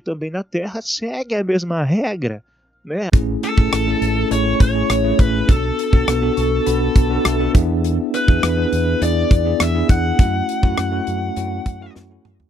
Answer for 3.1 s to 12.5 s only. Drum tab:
HH |x-x-x-x-x-x-x-x-|x-x-x-x-x-x-x-x-|x-x-x-x-x-x-x-x-|x-x-x-x-x-x-----|
SD |----r-------r---|----r-------r---|----r-------r---|----r-------o---|
T2 |----------------|----------------|----------------|--------------o-|
FT |----------------|----------------|----------------|---------------o|
BD |o--o------o---o-|o--o------o---o-|---o------o---o-|o--o------o-----|